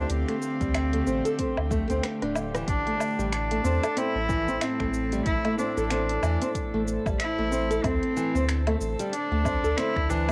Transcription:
Already playing: D3 A3 D4 G4 C5 F5 G5
0.10 D2 C4, closed hi-hat, shaker
0.28 A3, finger snap, closed hi-hat
0.42 shaker
0.61 D2 G3, kick, closed hi-hat, shaker
0.74 finger snap, closed hi-hat, low woodblock, shaker
0.93 A3, closed hi-hat
1.07 A1 C4, shaker
1.25 A4, closed hi-hat, shaker
1.39 C4, kick, closed hi-hat, shaker
1.57 D2, low woodblock
1.71 A3, kick, shaker
1.90 D2 C4, closed hi-hat, shaker
2.04 finger snap, cross-stick, closed hi-hat, shaker
2.22 D1 D4, cross-stick, closed hi-hat
2.35 low woodblock, shaker
2.55 E3, cross-stick, closed hi-hat, shaker
2.67 A1 A2 D4 A4 A5, kick, closed hi-hat, shaker
2.75 A3
2.87 A3, closed hi-hat
3.00 low woodblock, shaker
3.19 A1 G3, shaker
3.32 D4, finger snap, closed hi-hat, shaker
3.47 E4
3.51 A3, closed hi-hat
3.64 E2 C4, shaker
3.83 A4 C5, closed hi-hat, low woodblock, shaker
3.97 C4 E4, closed hi-hat, shaker
4.15 A1
4.29 E3, kick, shaker
4.47 A1 C4, shaker
4.61 C4, finger snap, closed hi-hat, low woodblock, shaker
4.80 A1 A3, finger snap, kick
4.94 shaker
5.12 G3, closed hi-hat, shaker
5.26 A1 E4, kick, closed hi-hat, shaker
5.45 A3, closed hi-hat, low woodblock
5.58 C4 D4, shaker
5.77 A1 A4, shaker
5.90 C4, finger snap, closed hi-hat, shaker
6.09 closed hi-hat
6.23 E2 E3, low woodblock, shaker
6.42 C4, closed hi-hat, shaker
6.55 kick, closed hi-hat, shaker
6.74 A1 A3
6.88 shaker
7.06 A1 G3, kick, low woodblock, shaker
7.19 E4, finger snap, closed hi-hat, shaker
7.38 A1 A3
7.52 C4, shaker
7.70 A4, closed hi-hat, shaker
7.83 D2 D3 C4, kick, closed hi-hat, low woodblock, shaker
8.03 closed hi-hat
8.14 E3 D5, shaker
8.35 D2 C4, shaker
8.49 finger snap, closed hi-hat, shaker
8.67 A3, closed hi-hat, low woodblock
8.81 A1, shaker
8.99 G3, closed hi-hat, shaker
9.13 D4, closed hi-hat, shaker
9.31 D2 A3
9.45 C4, kick, low woodblock, shaker
9.63 D2 A4, shaker
9.77 C4 E4, finger snap, closed hi-hat, shaker
9.96 D2, finger snap, kick
10.09 E3 D4, shaker

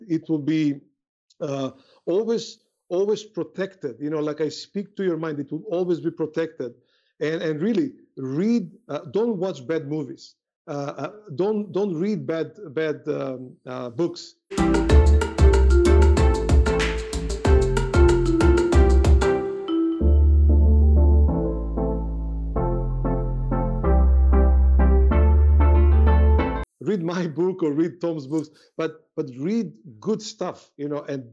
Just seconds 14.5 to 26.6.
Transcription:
14.58 A1 E3 G3 C4 E4 G4, closed hi-hat, low bongo, shaker
14.74 cross-stick, high bongo, shaker
14.89 D2 F3 A3 D4 A4, kick, high bongo, shaker
15.06 shaker
15.21 cross-stick, closed hi-hat, shaker
15.38 C2 F3 A3 D4 G4 A4, kick, high bongo, shaker
15.53 cross-stick, shaker
15.70 F4, shaker
15.85 D2 F3 A3 D4 G4 A4, closed hi-hat, high bongo, shaker
16.02 cross-stick, shaker
16.17 A1 E3 A3 C4 A4, kick, high bongo, shaker
16.34 high bongo, shaker
16.49 kick, closed hi-hat, high bongo, shaker
16.66 A1 E3 A3 C4 A4, cross-stick, shaker
16.81 clap, shaker
16.98 shaker
17.13 A1, closed hi-hat, low bongo, shaker
17.30 high bongo, shaker
17.45 F1 F3 A3 C4 G4 A4, kick, high bongo, shaker
17.62 shaker
17.77 cross-stick, closed hi-hat, shaker
17.94 F1 F3 A3 C4 F4 A4, kick, high bongo, shaker
18.09 cross-stick, shaker
18.26 E4, shaker
18.40 F3 A3 C4 F4 A4, kick, cross-stick, closed hi-hat, high bongo, shaker
18.57 cross-stick, shaker
18.72 C2 E3 G3 C4 G4, kick, high bongo, shaker
18.90 high bongo, shaker
19.04 kick, closed hi-hat, high bongo, shaker
19.21 E3 G3 C4 G4, cross-stick, shaker
19.68 E4
20.00 D2 F3 A3 D4 A4
20.49 F3 A3 D4 A4
20.64 A3 F4
20.81 B3 G4
20.96 F3 A3 C4 D4 A4
21.28 A1 E3 A3 C4 D4 A4 B4
21.45 E4 C5
21.76 E3 A3 C4 A4
22.55 F1 F3 A3 C4 A4
23.04 F3 A3 C4 A4
23.51 F3 A3 C4 A4
23.83 C2 E3 G3 C4 G4
24.32 E3 G3 C4 G4
24.79 E3 G3 C4 G4
25.10 D2 F3 A3 D4 A4
25.59 F3 A3 D4 A4
25.75 A3 F4
25.92 B3 G4
26.06 F3 A3 C4 D4 A4
26.38 A1 E3 A3 C4 D4 A4 B4
26.55 E4 C5

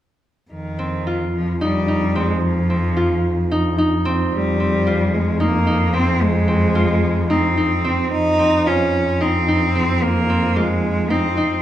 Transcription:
0.51 F2 D#3
0.79 C4
1.07 F4
1.34 F3
1.61 G3 D#4
1.88 D#4
2.15 G#3 C4
2.43 F3
2.70 C4
2.97 F4
3.51 D#4
3.78 D#4
4.05 C4
4.32 F2 G3
4.60 C4
4.87 F4
5.14 G#3
5.40 A#3 D#4
5.67 D#4
5.94 C4
6.22 G#3
6.48 C4
6.75 F4
7.30 C4 D#4
7.57 D#4
7.84 C4
8.11 F2 D#4
8.39 C4
8.66 C#4 F4
9.21 C4 D#4
9.48 D#4
9.75 C4
10.03 A#3
10.30 C4
10.56 G#3 F4
11.10 C4 D#4
11.37 D#4

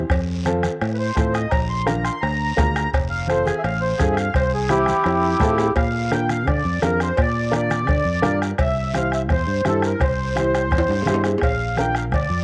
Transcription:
0.10 F2, bombo low, bombo rim, cowbell, long guiro
0.45 C4 F4 A4, bombo rim, cowbell, high conga, short guiro
0.63 bombo rim, high conga, short guiro
0.81 A2, bombo rim, cowbell, long guiro
0.94 B4
0.99 C5
1.15 A2 C4 F4 A4, bombo low, bombo rim, cowbell, high conga, short guiro
1.33 D#5, bombo rim, short guiro
1.50 A#1 A#5, bombo low, bombo rim, cowbell, long guiro
1.69 C6
1.86 D4 F4 A#4 A#5, bombo rim, cowbell, high conga, short guiro
2.05 C6, bombo rim, short guiro
2.21 D2 A#5, bombo rim, cowbell, long guiro
2.56 D2 D4 F4 A#4, bombo low, bombo rim, cowbell, high conga, low conga, low timbale, short guiro
2.76 bombo rim, short guiro
2.93 F1, bombo low, bombo rim, cowbell, long guiro
3.10 F5
3.28 C4 F4 A4 C5, bombo rim, cowbell, high conga, short guiro
3.45 G#4, bombo rim, high conga, short guiro
3.58 E5
3.63 A1 F5, bombo rim, cowbell, long guiro
3.81 C5
3.98 G2 C4 F4 G#4 A4, bombo low, bombo rim, cowbell, high conga, short guiro
4.12 E5
4.17 F5, bombo rim, short guiro
4.34 C2 C5, bombo low, bombo rim, cowbell, long guiro
4.54 G#4
4.69 C4 E4 G4, bombo rim, cowbell, high conga, short guiro
4.86 bombo rim, high conga, short guiro
5.04 F2, bombo rim, cowbell, high timbale, long guiro
5.40 A2 C4 F4 A4, bombo low, bombo rim, cowbell, high conga, low conga, low timbale, short guiro
5.58 bombo rim, low timbale, short guiro
5.76 A#2 F5, bombo low, bombo rim, cowbell, long guiro
6.11 D4 F4 A#4 G5, bombo rim, cowbell, high conga, short guiro
6.29 F5, bombo rim, high conga, short guiro
6.47 D3 D5, bombo low, bombo rim, cowbell, low conga, long guiro
6.65 F2
6.82 F2 D4 F4 A#4, bombo rim, cowbell, high conga, low timbale, short guiro
7.00 C5, bombo rim, short guiro
7.17 A#2 D5, bombo low, bombo rim, cowbell, long guiro
7.51 D4 F4 A#4, bombo rim, cowbell, high conga, short guiro
7.56 D5
7.70 bombo rim, high conga, short guiro
7.87 D3, bombo low, bombo rim, cowbell, low conga, long guiro
8.05 F2
8.21 G2 D4 F4 A#4, bombo rim, cowbell, high conga, low conga, short guiro
8.42 bombo rim, short guiro
8.58 C2 E5, bombo low, bombo rim, cowbell, long guiro
8.94 E4 G4 C5 F5, bombo rim, cowbell, high conga, short guiro
9.12 E5, bombo rim, short guiro
9.29 E2 C5, bombo low, bombo rim, cowbell, low conga, long guiro
9.47 G2
9.65 G2 E4 G4 A4 C5, bombo rim, cowbell, high conga, short guiro
9.82 A#4, bombo rim, short guiro
10.00 C2 C5, bombo low, bombo rim, cowbell, low conga, long guiro
10.36 E4 G4 C5, bombo rim, cowbell, high conga, short guiro
10.55 bombo rim, high timbale, short guiro
10.71 E2, bombo low, bombo rim, cowbell, low conga, long guiro
10.78 high timbale
10.89 G2, high timbale
11.02 high conga, low conga, low timbale
11.07 G2 E4 G4 C5, bombo rim, cowbell, short guiro
11.14 low timbale
11.24 bombo rim, low timbale, short guiro
11.38 bombo low, bombo rim, low timbale
11.43 A#1 F5, cowbell, long guiro
11.77 D4 F4 A#4 G5, bombo rim, cowbell, high conga, short guiro
11.95 F5, bombo rim, short guiro
12.12 D2 D5, bombo low, bombo rim, cowbell, low conga, long guiro
12.30 F2

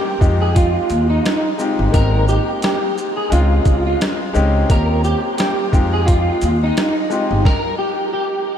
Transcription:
Already playing: A#3 C4 C#4 F4 G4
0.20 F2 G#3 C4 D#4 F4 G4, kick, shaker
0.41 G#4
0.55 F4, kick, closed hi-hat
0.90 D#2, closed hi-hat, shaker
1.09 D#4
1.26 cross-stick, snare, closed hi-hat
1.58 G#3 C4 D#4 F4 G4, shaker
1.79 G1
1.91 G#1 G#3 A#3 B3 D#4 G4 A#4, kick, closed hi-hat
1.99 C4
2.28 G4, shaker
2.62 G4, cross-stick, snare, closed hi-hat
2.98 shaker
3.17 G#4
3.30 C#2 G#3 C4 C#4 D#4 F4, closed hi-hat
3.65 C#2, kick, closed hi-hat, shaker
3.86 F4
4.01 cross-stick, snare, closed hi-hat
4.33 C#2 G#3 C4 C#4 D#4 G4, shaker
4.69 D#2 A#3 C4 C#4 F4 G4 A#4, kick, closed hi-hat
5.04 G4, shaker
5.37 G4, cross-stick, snare, closed hi-hat
5.72 F2 G#3 C4 D#4 F4 G4, kick, shaker
5.93 G#4
6.06 F4, kick, closed hi-hat
6.41 D#2, closed hi-hat, shaker
6.63 D#4
6.77 cross-stick, snare, closed hi-hat
7.10 G#3 C4 D#4 F4 G4, shaker
7.31 G1
7.45 A#4, kick, snare
7.78 G4
8.13 G4

